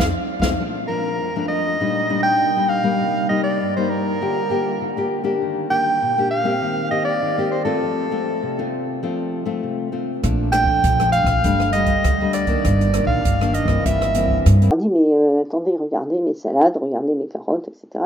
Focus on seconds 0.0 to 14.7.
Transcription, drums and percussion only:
0, 0, Header, 1, 2, 480
1, 0, Start_track
1, 0, Key_signature, -2, "major"
1, 0, Tempo, 602410
1, 477, Time_signature, 4, 2, 24, 8
1, 11720, End_track
2, 0, Start_track
2, 0, Title_t, "Drums"
2, 334, Note_on_c, 9, 36, 65
2, 335, Note_on_c, 9, 38, 67
2, 414, Note_off_c, 9, 36, 0
2, 415, Note_off_c, 9, 38, 0
2, 8156, Note_on_c, 9, 37, 58
2, 8156, Note_on_c, 9, 42, 56
2, 8157, Note_on_c, 9, 36, 58
2, 8236, Note_off_c, 9, 36, 0
2, 8236, Note_off_c, 9, 37, 0
2, 8236, Note_off_c, 9, 42, 0
2, 8386, Note_on_c, 9, 37, 68
2, 8386, Note_on_c, 9, 42, 48
2, 8466, Note_off_c, 9, 37, 0
2, 8466, Note_off_c, 9, 42, 0
2, 8496, Note_on_c, 9, 36, 61
2, 8576, Note_off_c, 9, 36, 0
2, 8636, Note_on_c, 9, 42, 66
2, 8637, Note_on_c, 9, 36, 86
2, 8716, Note_off_c, 9, 42, 0
2, 8717, Note_off_c, 9, 36, 0
2, 8763, Note_on_c, 9, 37, 62
2, 8763, Note_on_c, 9, 42, 27
2, 8843, Note_off_c, 9, 37, 0
2, 8843, Note_off_c, 9, 42, 0
2, 8866, Note_on_c, 9, 42, 45
2, 8946, Note_off_c, 9, 42, 0
2, 8976, Note_on_c, 9, 37, 65
2, 8976, Note_on_c, 9, 42, 28
2, 8978, Note_on_c, 9, 36, 69
2, 9055, Note_off_c, 9, 37, 0
2, 9055, Note_off_c, 9, 42, 0
2, 9057, Note_off_c, 9, 36, 0
2, 9116, Note_on_c, 9, 42, 58
2, 9118, Note_on_c, 9, 36, 60
2, 9195, Note_off_c, 9, 42, 0
2, 9197, Note_off_c, 9, 36, 0
2, 9243, Note_on_c, 9, 37, 64
2, 9322, Note_off_c, 9, 37, 0
2, 9344, Note_on_c, 9, 42, 44
2, 9424, Note_off_c, 9, 42, 0
2, 9454, Note_on_c, 9, 42, 30
2, 9457, Note_on_c, 9, 36, 68
2, 9533, Note_off_c, 9, 42, 0
2, 9536, Note_off_c, 9, 36, 0
2, 9596, Note_on_c, 9, 37, 65
2, 9596, Note_on_c, 9, 42, 58
2, 9598, Note_on_c, 9, 36, 73
2, 9676, Note_off_c, 9, 37, 0
2, 9676, Note_off_c, 9, 42, 0
2, 9677, Note_off_c, 9, 36, 0
2, 9826, Note_on_c, 9, 37, 59
2, 9826, Note_on_c, 9, 42, 46
2, 9905, Note_off_c, 9, 37, 0
2, 9905, Note_off_c, 9, 42, 0
2, 9936, Note_on_c, 9, 42, 29
2, 9938, Note_on_c, 9, 36, 68
2, 10015, Note_off_c, 9, 42, 0
2, 10017, Note_off_c, 9, 36, 0
2, 10078, Note_on_c, 9, 37, 61
2, 10078, Note_on_c, 9, 42, 60
2, 10079, Note_on_c, 9, 36, 61
2, 10157, Note_off_c, 9, 37, 0
2, 10157, Note_off_c, 9, 42, 0
2, 10159, Note_off_c, 9, 36, 0
2, 10207, Note_on_c, 9, 42, 30
2, 10287, Note_off_c, 9, 42, 0
2, 10308, Note_on_c, 9, 37, 68
2, 10308, Note_on_c, 9, 42, 47
2, 10388, Note_off_c, 9, 37, 0
2, 10388, Note_off_c, 9, 42, 0
2, 10419, Note_on_c, 9, 36, 60
2, 10498, Note_off_c, 9, 36, 0
2, 10560, Note_on_c, 9, 36, 82
2, 10560, Note_on_c, 9, 42, 68
2, 10639, Note_off_c, 9, 42, 0
2, 10640, Note_off_c, 9, 36, 0
2, 10688, Note_on_c, 9, 37, 66
2, 10767, Note_off_c, 9, 37, 0
2, 10791, Note_on_c, 9, 42, 48
2, 10871, Note_off_c, 9, 42, 0
2, 10899, Note_on_c, 9, 37, 61
2, 10900, Note_on_c, 9, 36, 67
2, 10978, Note_off_c, 9, 37, 0
2, 10979, Note_off_c, 9, 36, 0
2, 11041, Note_on_c, 9, 36, 65
2, 11042, Note_on_c, 9, 42, 65
2, 11120, Note_off_c, 9, 36, 0
2, 11122, Note_off_c, 9, 42, 0
2, 11169, Note_on_c, 9, 37, 65
2, 11169, Note_on_c, 9, 42, 28
2, 11249, Note_off_c, 9, 37, 0
2, 11249, Note_off_c, 9, 42, 0
2, 11272, Note_on_c, 9, 42, 52
2, 11352, Note_off_c, 9, 42, 0
2, 11380, Note_on_c, 9, 36, 65
2, 11460, Note_off_c, 9, 36, 0
2, 11521, Note_on_c, 9, 36, 79
2, 11523, Note_on_c, 9, 37, 66
2, 11523, Note_on_c, 9, 42, 67
2, 11601, Note_off_c, 9, 36, 0
2, 11602, Note_off_c, 9, 37, 0
2, 11602, Note_off_c, 9, 42, 0
2, 11648, Note_on_c, 9, 42, 33
2, 11720, Note_off_c, 9, 42, 0
2, 11720, End_track
0, 0, End_of_file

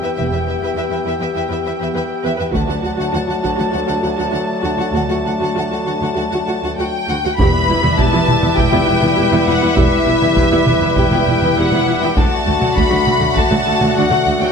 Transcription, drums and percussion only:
0, 0, Header, 1, 2, 480
1, 0, Start_track
1, 0, Key_signature, 1, "minor"
1, 0, Tempo, 592885
1, 142, Time_signature, 4, 2, 24, 8
1, 3021, Tempo, 610376
1, 5901, Tempo, 595829
1, 11636, End_track
2, 0, Start_track
2, 0, Title_t, "Taiko and cinematic ensemble drums"
2, 2067, Note_on_c, 9, 41, 57
2, 2148, Note_off_c, 9, 41, 0
2, 2790, Note_on_c, 9, 41, 33
2, 2871, Note_off_c, 9, 41, 0
2, 5902, Note_on_c, 9, 41, 92
2, 5982, Note_off_c, 9, 41, 0
2, 6262, Note_on_c, 9, 47, 52
2, 6342, Note_off_c, 9, 47, 0
2, 6377, Note_on_c, 9, 41, 81
2, 6458, Note_off_c, 9, 41, 0
2, 6617, Note_on_c, 9, 47, 52
2, 6698, Note_off_c, 9, 47, 0
2, 6734, Note_on_c, 9, 47, 45
2, 6814, Note_off_c, 9, 47, 0
2, 6851, Note_on_c, 9, 41, 73
2, 6931, Note_off_c, 9, 41, 0
2, 6974, Note_on_c, 9, 47, 50
2, 7054, Note_off_c, 9, 47, 0
2, 7215, Note_on_c, 9, 47, 55
2, 7295, Note_off_c, 9, 47, 0
2, 7460, Note_on_c, 9, 47, 40
2, 7541, Note_off_c, 9, 47, 0
2, 7816, Note_on_c, 9, 41, 101
2, 7897, Note_off_c, 9, 41, 0
2, 8178, Note_on_c, 9, 47, 47
2, 8259, Note_off_c, 9, 47, 0
2, 8294, Note_on_c, 9, 41, 76
2, 8374, Note_off_c, 9, 41, 0
2, 8538, Note_on_c, 9, 47, 58
2, 8618, Note_off_c, 9, 47, 0
2, 8659, Note_on_c, 9, 47, 43
2, 8740, Note_off_c, 9, 47, 0
2, 8777, Note_on_c, 9, 41, 74
2, 8857, Note_off_c, 9, 41, 0
2, 8896, Note_on_c, 9, 47, 47
2, 8977, Note_off_c, 9, 47, 0
2, 9145, Note_on_c, 9, 47, 50
2, 9225, Note_off_c, 9, 47, 0
2, 9381, Note_on_c, 9, 47, 45
2, 9462, Note_off_c, 9, 47, 0
2, 9748, Note_on_c, 9, 41, 97
2, 9829, Note_off_c, 9, 41, 0
2, 10109, Note_on_c, 9, 47, 46
2, 10190, Note_off_c, 9, 47, 0
2, 10232, Note_on_c, 9, 41, 74
2, 10313, Note_off_c, 9, 41, 0
2, 10472, Note_on_c, 9, 47, 55
2, 10553, Note_off_c, 9, 47, 0
2, 10591, Note_on_c, 9, 47, 42
2, 10671, Note_off_c, 9, 47, 0
2, 10710, Note_on_c, 9, 41, 66
2, 10791, Note_off_c, 9, 41, 0
2, 10832, Note_on_c, 9, 47, 43
2, 10913, Note_off_c, 9, 47, 0
2, 11069, Note_on_c, 9, 47, 48
2, 11150, Note_off_c, 9, 47, 0
2, 11313, Note_on_c, 9, 47, 45
2, 11394, Note_off_c, 9, 47, 0
2, 11636, End_track
0, 0, End_of_file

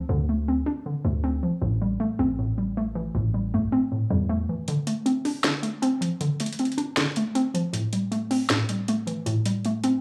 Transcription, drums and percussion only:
0, 0, Header, 1, 2, 480
1, 0, Start_track
1, 0, Key_signature, -1, "minor"
1, 0, Tempo, 382166
1, 116, Time_signature, 4, 2, 24, 8
1, 12568, End_track
2, 0, Start_track
2, 0, Title_t, "Drums"
2, 5875, Note_on_c, 9, 42, 74
2, 6001, Note_off_c, 9, 42, 0
2, 6116, Note_on_c, 9, 42, 80
2, 6242, Note_off_c, 9, 42, 0
2, 6356, Note_on_c, 9, 42, 64
2, 6482, Note_off_c, 9, 42, 0
2, 6595, Note_on_c, 9, 46, 52
2, 6721, Note_off_c, 9, 46, 0
2, 6834, Note_on_c, 9, 42, 69
2, 6836, Note_on_c, 9, 38, 114
2, 6959, Note_off_c, 9, 42, 0
2, 6961, Note_off_c, 9, 38, 0
2, 7074, Note_on_c, 9, 42, 70
2, 7200, Note_off_c, 9, 42, 0
2, 7317, Note_on_c, 9, 42, 80
2, 7442, Note_off_c, 9, 42, 0
2, 7559, Note_on_c, 9, 42, 73
2, 7685, Note_off_c, 9, 42, 0
2, 7796, Note_on_c, 9, 42, 74
2, 7922, Note_off_c, 9, 42, 0
2, 8036, Note_on_c, 9, 42, 74
2, 8117, Note_off_c, 9, 42, 0
2, 8117, Note_on_c, 9, 42, 69
2, 8196, Note_off_c, 9, 42, 0
2, 8196, Note_on_c, 9, 42, 63
2, 8276, Note_off_c, 9, 42, 0
2, 8276, Note_on_c, 9, 42, 57
2, 8356, Note_off_c, 9, 42, 0
2, 8356, Note_on_c, 9, 42, 52
2, 8437, Note_off_c, 9, 42, 0
2, 8437, Note_on_c, 9, 42, 43
2, 8516, Note_off_c, 9, 42, 0
2, 8516, Note_on_c, 9, 42, 67
2, 8641, Note_off_c, 9, 42, 0
2, 8754, Note_on_c, 9, 42, 73
2, 8756, Note_on_c, 9, 38, 114
2, 8879, Note_off_c, 9, 42, 0
2, 8882, Note_off_c, 9, 38, 0
2, 8994, Note_on_c, 9, 42, 69
2, 9119, Note_off_c, 9, 42, 0
2, 9235, Note_on_c, 9, 42, 79
2, 9361, Note_off_c, 9, 42, 0
2, 9479, Note_on_c, 9, 42, 78
2, 9604, Note_off_c, 9, 42, 0
2, 9715, Note_on_c, 9, 42, 77
2, 9841, Note_off_c, 9, 42, 0
2, 9956, Note_on_c, 9, 42, 82
2, 10082, Note_off_c, 9, 42, 0
2, 10197, Note_on_c, 9, 42, 63
2, 10322, Note_off_c, 9, 42, 0
2, 10435, Note_on_c, 9, 46, 52
2, 10560, Note_off_c, 9, 46, 0
2, 10672, Note_on_c, 9, 42, 74
2, 10675, Note_on_c, 9, 38, 116
2, 10798, Note_off_c, 9, 42, 0
2, 10800, Note_off_c, 9, 38, 0
2, 10913, Note_on_c, 9, 42, 69
2, 11039, Note_off_c, 9, 42, 0
2, 11156, Note_on_c, 9, 42, 80
2, 11281, Note_off_c, 9, 42, 0
2, 11397, Note_on_c, 9, 42, 69
2, 11523, Note_off_c, 9, 42, 0
2, 11635, Note_on_c, 9, 42, 75
2, 11760, Note_off_c, 9, 42, 0
2, 11876, Note_on_c, 9, 42, 74
2, 12001, Note_off_c, 9, 42, 0
2, 12115, Note_on_c, 9, 42, 63
2, 12241, Note_off_c, 9, 42, 0
2, 12353, Note_on_c, 9, 42, 66
2, 12479, Note_off_c, 9, 42, 0
2, 12568, End_track
0, 0, End_of_file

